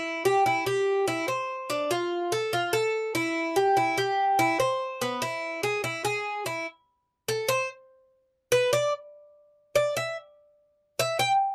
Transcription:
X:1
M:4/4
L:1/8
Q:1/4=145
K:Ephr
V:1 name="Cuban tres"
E G E G2 E c2 | D F2 A F A2 E- | E G E G2 E c2 | B, E2 ^G E G2 E |
z3 A c z3 | z B d z4 d | e z4 e g z |]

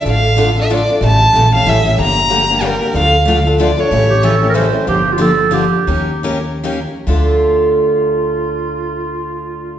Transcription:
X:1
M:3/4
L:1/16
Q:"Swing" 1/4=187
K:Dm
V:1 name="Violin"
f6 e2 d4 | a6 f2 e4 | b8 B4 | f6 z2 d2 ^c2- |
^c8 z4 | z12 | z12 | z12 |
z12 |]
V:2 name="Clarinet"
z12 | z12 | z12 | z12 |
z2 G2 A3 B ^B4 | G3 F A4 G4- | G4 z8 | F12- |
F12 |]
V:3 name="Steel-string acoustic guitar"
[D,A,DFA]2 z2 [D,A,DFA]2 [DFA]2 [D,A,DFA]2 [DFA]2 | [^C,E,A,^CG]2 z2 [C,E,A,CG]2 [A,CG]2 [C,E,A,CG]2 [A,CG]2 | [D,G,B,DG]2 z2 [D,G,B,DG]2 [B,DG]2 [D,G,B,DG]2 [B,DG]2 | [D,A,DFA]2 z2 [D,A,DFA]2 [DFA]2 [D,A,DFA]2 [DFA]2 |
[^C,E,A,^CG]2 z2 [C,E,A,CG]2 [A,CG]2 [C,E,A,CG]2 [A,CG]2 | [D,F,B,DG]2 z2 [D,F,B,DG]2 z2 [D,F,B,DG]2 z2 | [_E,B,_DGB]2 z2 [E,B,DGB]2 z2 [E,B,DGB]2 z2 | [D,A,DFA]12- |
[D,A,DFA]12 |]
V:4 name="Steel-string acoustic guitar"
[D,A,DFA]2 z2 [D,A,DFA]2 z2 [D,A,DFA]2 z2 | [E,G,^CEA]2 z2 [E,G,CEA]2 z2 [E,G,CEA]2 z2 | [D,G,B,DG]2 z2 [D,G,B,DG]2 z2 [D,G,B,DG]2 z2 | [D,A,DFA]2 z2 [D,A,DFA]2 z2 [D,A,DFA]2 z2 |
[E,G,^CEA]2 z2 [E,G,CEA]2 z2 [E,G,CEA]2 z2 | [D,F,B,DG]2 z2 [D,F,B,DG]2 z2 [D,F,B,DG]2 z2 | [_E,B,_DGB]2 z2 [E,B,DGB]2 z2 [E,B,DGB]2 z2 | [D,A,DFA]12- |
[D,A,DFA]12 |]
V:5 name="Upright bass" clef=bass
A,,,12 | A,,,4 B,,,4 A,,,4 | G,,,12 | D,,12 |
A,,,12 | G,,,12 | _E,,12 | D,,12- |
D,,12 |]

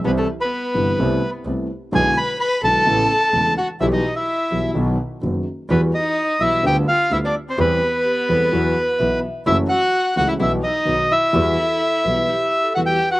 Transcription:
X:1
M:4/4
L:1/16
Q:1/4=128
K:Em
V:1 name="Bandoneon"
B A2 B8 z4 z | ^g2 b2 b2 a8 f2 | e ^d2 e4- e z8 | B2 ^d4 e2 g2 =f2 e =d2 c |
B12- B2 z2 | e2 f4 f e e2 ^d4 e2- | e12 f g2 f |]
V:2 name="Vibraphone"
z16 | z16 | z16 | z16 |
z4 G2 A2 B4 e3 z | z16 | z2 A4 B2 G3 A B4 |]
V:3 name="Violin"
B, A,2 B,8 z4 z | ^G2 B2 B2 A8 F2 | E ^D2 E4- E z8 | B,2 ^D4 E2 G2 =F2 E =D2 C |
B,12- B,2 z2 | E2 F4 F E E2 ^D4 E2- | E12 F G2 F |]
V:4 name="Grand piano" clef=bass
[C,,C,E,G,E]2 z4 [G,,,G,,C,E,G,E]2 [C,,C,A,B,E]2 z2 [C,,C,A,B,E]2 z2 | [B,,,B,,D,^G,B,E]2 z4 [B,,,B,,D,G,B,E]2 [A,,,A,,^C,A,B,E]2 z2 [E,,,E,,C,A,B,E]2 z2 | [B,,,B,,E,G,B,G]2 z4 [B,,,B,,E,G,B,G]2 [B,,,B,,^D,F,B,F]2 z2 [F,,,F,,D,F,B,F]2 z2 | [E,,E,G,B,F]2 z4 [B,,,B,,E,G,B,F]2 [D,,D,G,B,=F]2 z2 [D,,D,G,B,F]2 z2 |
[E,,E,G,CG]2 z4 [E,,E,G,CG]2 [E,,E,F,B,F]2 z2 [B,,,B,,E,F,B,F]2 z2 | [F,,E,F,A,^CF]2 z4 [^C,,^C,E,A,CF]2 [B,,,B,,E,G,B,G]2 z2 [B,,,B,,^D,F,B,F]2 z2 | [E,,E,G,B,F]2 z4 [B,,,B,,E,G,B,F]2 z4 [E,,E,G,B,F]2 z2 |]
V:5 name="Double bass" clef=bass
C,,2 z4 G,,,2 C,,2 z2 C,,2 z2 | B,,,2 z4 B,,,2 A,,,2 z2 E,,,2 z2 | B,,,2 z4 B,,,2 B,,,2 z2 F,,,2 z2 | E,,2 z4 B,,,2 D,,2 z2 D,,2 z2 |
E,,2 z4 E,,2 E,,2 z2 B,,,2 z2 | F,,,2 z4 ^C,,2 B,,,2 z2 B,,,2 z2 | E,,2 z4 B,,,2 z8 |]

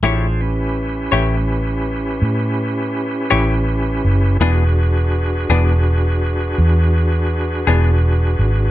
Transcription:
X:1
M:12/8
L:1/8
Q:3/8=55
K:Edor
V:1 name="Tonewheel organ"
[D=F^G=c] [^CE=GB]8- [CEGB]3 | [DF^GB]12 |]
V:2 name="Clean electric guitar"
[A,EGc] z2 [A,EGc] z4 z [A,EGc] z2 | [E,B,D^G] z2 [E,B,DG] z4 z [E,B,DG] z2 |]
V:3 name="Fingered electric bass" clef=bass
A,,,3 A,,,3 A,,3 A,,,2 F,,, | E,,,3 E,,,3 E,,3 E,,,2 ^G,,, |]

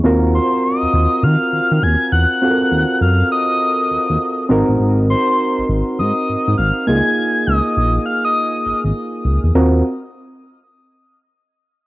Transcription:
X:1
M:4/4
L:1/16
Q:"Swing 16ths" 1/4=101
K:Ebdor
V:1 name="Soft synth lead"
z2 c'2 e'4 f'4 a'2 g'2- | g'4 f'2 e'8 z2 | z2 c'4 z2 e'4 f'2 a'2- | a'2 e'4 f' e'4 z4 z |
z16 |]
V:2 name="Synth keys"
[CFGB]16 | [CFG=AB]12- [CFGAB]2 [CEGB]2- | [CEGB]12- [CEGB]2 [B,EFA]2- | [B,EFA]12- [B,EFA]2 z2 |
[CFGB]2 z12 z2 |]
V:3 name="Analog synth bass" clef=bass
E,,3 z2 E,, E,, z E, z E, E, E,, z _F,, z | z2 E,, z G,,2 z4 E,, E,, z2 A,,, =A,,, | A,,,3 z2 A,,, A,,, z A,, z A,, A,, A,,, z D,, z | z2 D,, z B,,,2 z4 A,,, A,,, z2 D,, _F,, |
E,,2 z12 z2 |]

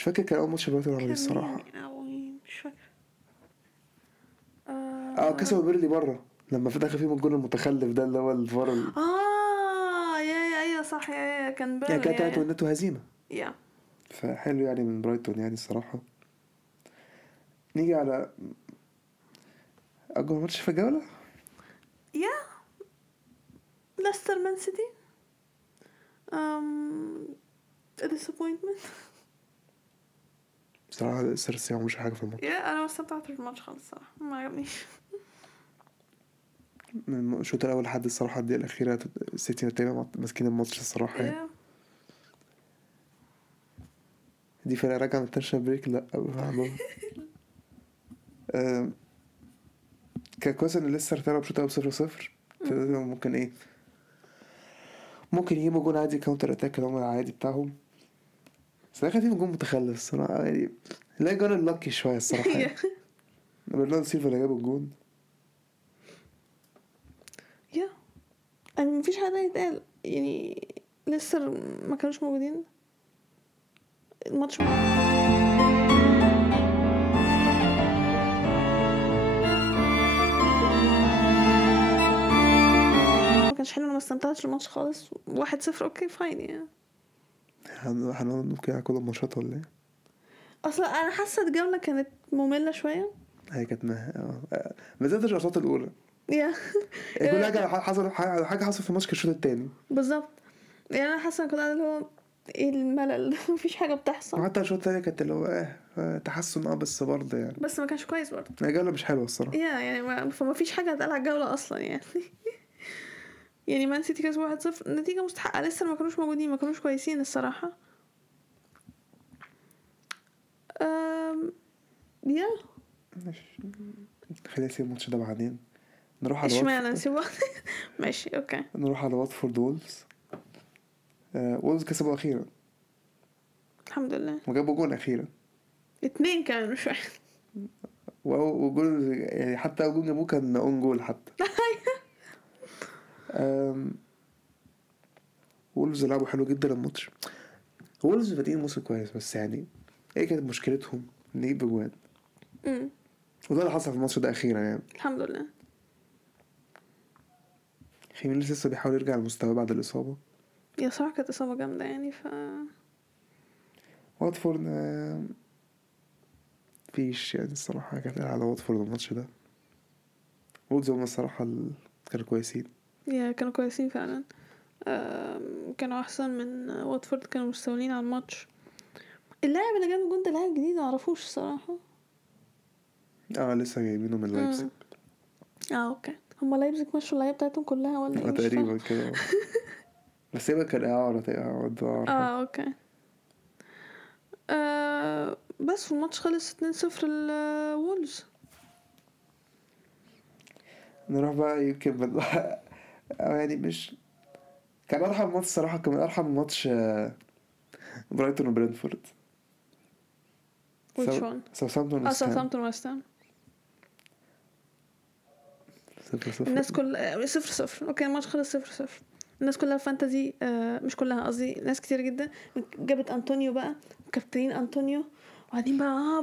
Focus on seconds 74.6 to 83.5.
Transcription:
X:1
M:2/4
L:1/16
Q:1/4=95
K:Aphr
V:1 name="Violin"
a6 c'2 | ^c'2 a2 g2 z2 | a3 f e d3 | ^c6 f'2 |
d'4 c'2 b2 | a6 e'2 | d'4 ^c'2 b2 |]
V:2 name="Violin"
G2 F6 | E4 E2 F2- | F4 G4 | A6 z2 |
z4 d4 | e2 f2 g2 a2- | a4 e4 |]
V:3 name="Viola"
C4 A,4- | A,4 ^C4 | D4 D4 | E4 A2 E2 |
F4 E4 | E8 | F4 G4 |]
V:4 name="Grand piano"
[F,,,F,,]2 [CFc]2 [F,,,F,,]2 [CFc]2 | [E,,,E,,]2 [A,Ge]2 [E,,,E,,]2 [A,Ge]2 | [F,,,F,,]2 [A,Ad]2 [G,,,G,,]2 [B,Gd]2 | [A,,,A,,]2 [A,EA]2 [A,,,A,,]2 [A,EA]2 |
(3D,,2 [A,FA]2 [A,FA]2 (3D,,2 [B,EG]2 [B,EG]2 | (3^C,,2 [A,EA]2 [A,EA]2 (3[A,EA]2 [A,EA]2 [A,EA]2 | (3D,,2 [A,FA]2 [A,FA]2 (3^C,,2 [A,GA]2 [A,GA]2 |]
V:5 name="Cello"
A,6 C2 | ^C2 A,2 G,2 z2 | A,3 F, E, D,3 | ^C,6 F2 |
D4 C2 B,2 | A,6 E2 | D4 ^C2 B,2 |]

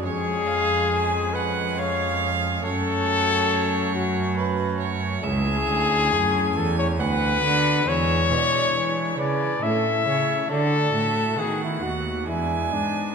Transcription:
X:1
M:3/4
L:1/16
Q:1/4=69
K:F#m
V:1 name="Violin"
c2 ^e2 g2 f2 e4 | c8 B2 c2 | [K:A] e4 g4 f4 | e2 d2 c2 B2 A2 c2 |
d2 e2 f4 g4 |]
V:2 name="Trumpet"
G6 B2 c3 z | A6 F2 z4 | [K:A] G6 A c B4 | c6 d2 e4 |
A4 G E F2 E2 D2 |]
V:3 name="Pipe organ"
[G,CG]12 | [A,CF]12 | [K:A] [A,CE]8 [B,F]4 | [G,DE]8 [A,CE]4 |
[A,F]4 [A,B,F]4 [G,B,D]4 |]
V:4 name="Pipe organ" clef=bass
^E,,12 | F,,12 | [K:A] C,,2 D,,2 F,,2 E,,2 D,,2 D,2 | E,,2 B,,2 E,2 C,2 A,,2 C,2 |
D,2 A,,2 ^D,2 ^D,,2 E,,2 G,,2 |]
V:5 name="Cello" clef=bass
^E,,12 | F,,12 | [K:A] C,,2 D,,2 F,,2 E,,2 D,,2 D,2 | E,,2 B,,2 E,2 C,2 A,,2 C,2 |
D,2 A,,2 ^D,2 ^D,,2 E,,2 G,,2 |]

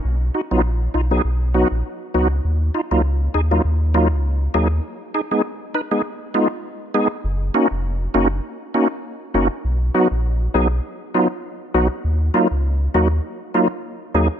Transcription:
X:1
M:4/4
L:1/16
Q:"Swing 16ths" 1/4=100
K:F#
V:1 name="Tonewheel organ"
z2 [DF] [F,B,DE] z2 [DE] [F,B,DG] z2 [F,B,DF] z3 [F,B,DF] z | z2 [DE] [F,A,DE] z2 [DG] [F,A,DE] z2 [F,A,DE] z3 [F,A,DG] z | z2 [DG] [G,B,DG] z2 [DB] [G,B,DG] z2 [G,B,DE] z3 [G,B,DG] z | z2 [A,CDF] z3 [A,CDF] z3 [A,CDF] z3 [A,CDF] z |
z2 [F,B,DF] z3 [F,B,DG] z3 [F,B,DE] z3 [F,B,DF] z | z2 [F,A,DE] z3 [F,A,DF] z3 [F,A,DE] z3 [F,A,DG] z |]
V:2 name="Sub bass" clef=bass
B,,,2 z A,,,3 B,,,2 B,,,3 A,,, z2 C,,2 | D,,2 z C,,3 D,,2 D,,3 C,,3 D,,2 | z16 | F,,,2 z E,,,3 F,,,2 z6 F,,, z |
B,,,2 z A,,,3 B,,,2 z6 B,,, z | D,,2 z C,,3 D,,2 z6 D,, z |]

